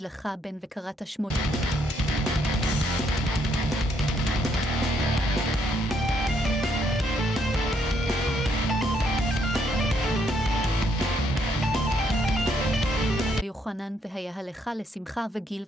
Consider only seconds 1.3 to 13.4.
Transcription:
1.35 D1 D2, kick, ride
1.45 D1 D2, kick
1.53 D1 D2, snare, ride
1.63 F1 F2, kick
1.71 D1 D2, kick, ride
1.90 ride
1.99 D1 D2, kick
2.08 D1 D2, kick, ride
2.17 D1 D2, kick
2.26 D#1 D#2, snare, ride
2.35 D1 D2, kick
2.45 D1 D2, kick, ride
2.54 D1 D2, kick, snare
2.62 D1 D2, kick, crash
2.72 D1 D2, kick
2.81 F1 F2, kick, ride
2.99 D1 D2, snare, ride
3.08 D#1 D#2, kick
3.17 D1 D2, kick, ride
3.26 A1 A2, kick
3.35 D1 D2, kick, ride
3.44 D1 D2, kick
3.54 D1 D2, kick, ride
3.63 D1 D2, kick
3.72 A1 A2, snare, ride
3.81 D1 D2, kick
3.90 ride
3.99 D1 D2, kick, snare
4.08 D1 D2, kick, ride
4.17 D1 D2, kick, snare
4.27 D1 D2, kick, ride
4.36 D1 D2, kick
4.45 D1 D2, snare, ride
4.54 F1 F2, kick
4.63 D#1 D#2, kick, ride
4.82 snare
4.99 D1 D2, mid tom
5.17 F1 F2, kick
5.26 G1 G2
5.37 snare
5.43 D1 D2
5.54 D1 D2 A2 D3, kick, crash
5.71 A1 D2 A2
5.90 D1 D2 A2 G5, snare, crash
6.08 D1 D2 A2 D3, kick
6.26 D1 D2 A2 F5, kick, crash
6.45 D2 A2 D5, kick
6.63 D1 D2 A2 D3 F5, snare, crash
6.81 F1 D2 A2 D5
7.00 D1 D2 A2 D3 C5, kick, crash
7.18 A1 D2 A2 A4
7.35 D1 D2 A2 C5, snare, crash
7.54 D1 D2 A2 D3 A4, kick
7.73 D#1 D#2 A#2 D#3 A#4, kick, crash
7.91 D#2 A#2, kick
8.09 F1 F2 C3 F3, snare, crash
8.27 C#2 F2 C3
8.46 D1 D2 A2 D3, kick, crash
8.63 A1 D2 A2
8.70 A5
8.82 D1 D2 A2 C6, snare, crash
8.94 A5
9.00 D1 D2 A2 D3, kick
9.06 G5
9.18 D1 D2 A2 F5, kick, crash
9.31 G5
9.36 D2 A2, kick
9.43 F5
9.54 D1 D2 A2 D3 D5, snare, crash
9.68 C5
9.72 F1 D2 A2
9.80 D5
9.91 D1 D2 A2 D3 C5, kick, crash
10.01 A4, snare
10.09 A1 D2 A2
10.16 G4
10.27 D1 D2 A2 A4, snare, crash
10.46 G#1 D2 A2 D3, kick
10.64 A1 A2 E3 A3, kick, crash
10.82 A2 E3, kick
11.00 F1 F2 C3 F3, snare, crash
11.18 C#2 F2 C3
11.37 D1 D2 A2 D3, kick, crash
11.54 A1 D2 A2
11.63 A5
11.73 D1 D2 A2 C6, snare, crash
11.87 A5
11.91 D1 D2 A2 D3, kick
11.99 G5
12.09 D1 D2 A2 F5, kick, crash
12.25 D2 A2 G5, kick
12.37 F5, snare
12.46 D1 D2 A2 D3 D5, snare, crash
12.61 F1 D2 C5
12.65 A2
12.73 D5
12.82 D1 D2 A2 D3 C5, kick, crash
12.97 A1 A4
13.02 D2 A2
13.10 G4
13.19 D1 D2 A2 A4, snare, crash
13.37 D1 D2 A2 D3, kick

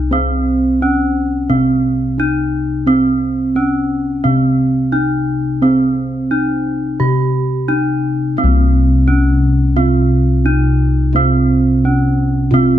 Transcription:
Already playing: C2 D#4
0.11 C4
0.81 C#4
1.50 C3 C4
2.18 C#4 D#4
2.87 C4
3.56 C#4
4.24 C3 C4
4.92 C#4 D#4
5.62 C4
6.31 C#4 D#4
7.00 C3 G4
7.68 C#4 D#4
8.37 C3 C4
8.44 C2
9.08 C#4
9.76 C3 C4
10.45 C#4 D#4
11.13 C3 C4
11.84 C#4
12.51 C3 C4

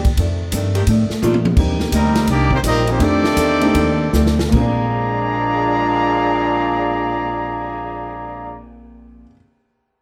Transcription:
Already playing: D#2
0.05 kick, ride
0.17 F2 D#3 A3 D4, kick, ride
0.52 F2 G2 D#3 A3 D4, kick, hi-hat pedal, ride
0.75 D#3 A3 D4 G4, ride
0.87 F2 A2 D#3 A3 D4, kick, ride
1.10 muted upright bass stroke, snare
1.22 F2 A#2 D#3 A3 D4 F4, hi-hat pedal, high tom
1.34 high tom
1.45 high tom
1.56 D#2 C3 G3 A#3 C4 D4 D#4 G4, kick, crash
1.61 D#4
1.80 snare
1.92 D2 C3 G3 A#3 C4 D#4 A#4, kick, hi-hat pedal, ride
2.15 snare, ride
2.27 C2 C3 G3 A#3 D4 D#4 G4 D5, kick, ride
2.51 D#3 G3 A#3 C4 D#4 G4 C5, kick
2.63 A#1 C3 G3 A#3 C4 D#4 G4 A#4 D#5, kick, hi-hat pedal, ride
2.87 D#3 G3 A#3 C4 D#4 G4 C5, ride
2.99 F2 D#3 A3 C4 D4 D#4 G4 D5, kick, ride
3.03 D4 A4
3.24 snare
3.36 E2 F2 D#3 A3 D4, kick, hi-hat pedal, ride
3.61 A3 C4 D4 D#4 G4, ride
3.74 D#2 F2 D#3 A3 D4, kick, ride
4.13 D2 F2 D#3 A3 D4, snare, hi-hat pedal
4.26 snare
4.39 snare
4.49 A#2 A#3, crash
4.53 A#1 A#2 F3 G#3 C4 D4 G#4 D5 F5 A#5, kick
4.57 C4 D4 G#4
4.80 cymbal swell

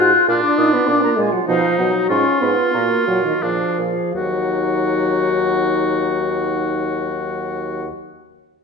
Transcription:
Already playing: F4 F#4
0.00 G#2 F4 F#6
0.27 A#2 D4 F4 F6
0.42 D4 D6
0.57 A#2 D#4 F4 D#6
0.72 B3 B5
0.87 A#2 D4 F4 D6
1.03 A#3 A#5
1.17 A#2 G#3 F4 G#5
1.32 F#3 F#5
1.47 B2 F3 D#4 F5
1.78 B2 F#3 D#4 F#5
2.08 G#2 C#4 F4 C#6
2.41 G#2 B3 F4 B5
2.73 A#2 A#3 F#4 A#5
3.07 A#2 F#3 F#4 F#5
3.24 D#3 D#5
3.42 A#2 F3 D4 G#4 F5
3.78 A#2 G#4
4.14 D#2 F#3 D#4 F#4 F#5

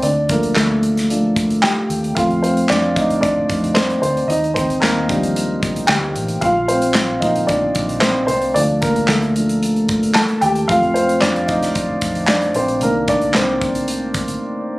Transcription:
0.02 D2 D4 D5, closed hi-hat
0.29 F3 A3 A#3 D4 A#4, kick, closed hi-hat
0.43 closed hi-hat
0.55 D2 A3 A4, snare, clap
0.83 closed hi-hat
0.97 snare, closed hi-hat
1.10 F3 A3 D4, closed hi-hat
1.36 kick, closed hi-hat
1.50 closed hi-hat
1.62 C2 G4 G5, snare, clap
1.89 D#2, closed hi-hat
2.04 closed hi-hat
2.15 F2 F3 A3 C4 F4 F5, kick, closed hi-hat
2.31 closed hi-hat
2.43 C4 C5, closed hi-hat
2.57 closed hi-hat
2.69 F2 D4 D5, snare, clap
2.96 D#4 D#5, kick, closed hi-hat
3.10 closed hi-hat
3.21 D4 D5, kick, closed hi-hat
3.49 F2, kick, closed hi-hat
3.64 closed hi-hat
3.74 C4 C5, snare, clap
3.90 closed hi-hat
4.02 D2 C4 C5, closed hi-hat
4.17 closed hi-hat
4.28 D#2 D#4 D#5, closed hi-hat
4.44 closed hi-hat
4.54 C4 C5, kick, closed hi-hat
4.70 closed hi-hat
4.80 D#2 A#3 A#4, snare, clap
5.08 F3 G3 D4, kick, closed hi-hat
5.23 closed hi-hat
5.36 closed hi-hat
5.63 kick, closed hi-hat
5.76 closed hi-hat
5.87 D2 G4 G5, snare, clap
6.16 A1, closed hi-hat
6.28 closed hi-hat
6.41 A#1 F4 F5, kick, closed hi-hat
6.68 C4 C5, closed hi-hat
6.82 closed hi-hat
6.94 A#1, snare, clap
7.20 F3 A#3 C4 D#4 D#5, kick, closed hi-hat
7.36 closed hi-hat
7.47 D4 D5, kick, closed hi-hat
7.75 A#1, kick, closed hi-hat
7.89 closed hi-hat
8.00 C4 C5, snare, clap
8.27 C2 C4 C5, closed hi-hat
8.42 closed hi-hat
8.54 D2 F3 A3 D4 D5, closed hi-hat
8.81 A#3 A#4, kick, closed hi-hat
8.96 closed hi-hat
9.08 D2 A3 A4, snare, clap
9.22 closed hi-hat
9.35 F3 A3 D4, closed hi-hat
9.49 closed hi-hat
9.63 closed hi-hat
9.76 closed hi-hat
9.89 kick, closed hi-hat
10.03 closed hi-hat
10.14 C2 A4 A5, snare, clap
10.28 closed hi-hat
10.41 D#2 G4 G5, closed hi-hat
10.55 closed hi-hat
10.68 F2 F3 A3 C4 F4 F5, kick, closed hi-hat
10.83 closed hi-hat
10.94 C4 C5, closed hi-hat
11.09 closed hi-hat
11.21 F2 D4 D5, snare, clap
11.36 closed hi-hat
11.47 D#4 D#5, kick, closed hi-hat
11.62 snare, closed hi-hat
11.75 kick, closed hi-hat
12.01 F2, kick, closed hi-hat
12.15 closed hi-hat
12.28 D4 D5, snare, clap
12.42 closed hi-hat
12.54 A#1 C4 C5, closed hi-hat
12.68 closed hi-hat
12.81 C2 D#3 A#3 D4 A#4, closed hi-hat
13.08 D4 D5, kick, closed hi-hat
13.21 closed hi-hat
13.34 C2 C4 C5, snare, clap
13.62 kick, closed hi-hat
13.75 closed hi-hat
13.88 closed hi-hat
14.14 kick, closed hi-hat
14.28 closed hi-hat

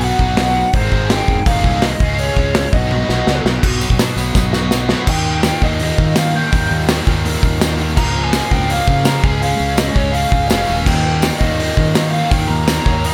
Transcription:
Already playing: B1 B2 F#3 B3 D#4 F#4 D#5 B5 D#6
0.01 F#5, open hi-hat
0.19 B1, kick
0.37 snare, open hi-hat
0.73 G#1 G#2 D#3 G#3 C4 D#4 G#4 C5 F5 C6, kick, open hi-hat
0.92 G#1, kick
1.09 G5, snare, open hi-hat
1.28 E1, kick
1.45 D#1 D#2 A#2 D#3 G#3 A#3 D#4 G#4 D#5 F5 A#5 D#6, kick, open hi-hat
1.64 C2, kick
1.82 D#5, snare, open hi-hat
1.99 C#2 C#3 G#3 C#4 F4 G#4 F5 C6 C#6, kick
2.18 C#5, open hi-hat
2.37 C#2, kick
2.55 snare, open hi-hat
2.72 B1 B2 F#3 B3 D#4 F#4 D#5 B5 D#6, kick
2.76 F#4
2.91 high tom
3.09 B1, snare
3.27 C#2, snare
3.45 B1, snare
3.63 B1 B2 F#3 B3 F#4 D#5 B5 D#6, kick, crash
3.81 B2 F#3, open hi-hat, tambourine
3.90 B2, kick
3.99 B2 F#3, snare, open hi-hat, tambourine
4.16 B1 B2 F#3 B3, open hi-hat, tambourine
4.35 B1 B2 F#3 D#4, kick, snare, tambourine
4.53 B2 F#3 F#4, snare, tambourine
4.71 B2 F#3 B3, snare, tambourine
4.88 B2 F#3 B3 F#4, snare, tambourine
5.07 D#2 A#2 D#3 D#4 F5 G5, kick, crash
5.43 D#2 A#2 D#3, snare, open hi-hat, tambourine
5.62 D#2 A#2 D#3 D#5, kick
5.79 D#2 A#2 D#3, open hi-hat
5.98 D#3, kick
6.16 D#2 A#2 D#3 F5, snare, open hi-hat, tambourine
6.34 D#2 A#2 D#3 G5
6.51 D#2 A#2 D#3, kick, open hi-hat
6.71 D#2
6.88 D#2 A#2 D#3, snare, open hi-hat, tambourine
7.05 D#2 A#2 D#3, kick
7.24 D#2 A#2 D#3, open hi-hat
7.43 D#2, kick
7.59 D#2 A#2 D#3, snare, open hi-hat, tambourine
7.77 D#2 A#2 D#3
7.95 C#2 A#2 C#3 F3 A#3 C5 A#5, kick, crash
8.24 G#5
8.31 A#2 F3 A#3, snare, open hi-hat, tambourine
8.50 C#2 A#2 F3 A#3 G5, kick
8.67 A#2 F3 A#3 F5, open hi-hat
8.88 C#3, kick
9.04 A#2 F3 A#3 A#5, snare, open hi-hat, tambourine
9.22 C#2 C#3 G#3 C#4 G#4 F5 G#5, kick
9.40 C#3 G#3 C#4 F5, open hi-hat
9.60 C#2
9.76 C#3 G#3 C#4 D#5, snare, open hi-hat, tambourine
9.94 C#2 C#3 G#3 C#4 C#5, kick
10.12 C#3 G#3 C#4 F5, open hi-hat
10.32 C#2, kick
10.48 F1 C#3 G#3 C#4 F5, snare, open hi-hat, tambourine
10.67 D#1 C#3 G#3 C#4
10.85 D#2 A#2 D#3 A#3 G4 G5, kick, crash
11.22 D#2 A#2 D#3, snare, open hi-hat, tambourine
11.38 D#2 A#2 D#3 D#5, kick
11.57 D#2 A#2 D#3, open hi-hat
11.77 D#3, kick
11.94 D#2 A#2 D#3, snare, open hi-hat, tambourine
12.11 D#2 A#2 D#3 F5
12.16 D#3
12.29 D#2 A#2 D#3 G5, kick, open hi-hat
12.47 D#2 A#5
12.67 D#2 A#2 D#3, snare, open hi-hat, tambourine
12.85 D#2 A#2 D#3 C#5, kick
13.04 D#2 A#2 D#3 D#5, open hi-hat

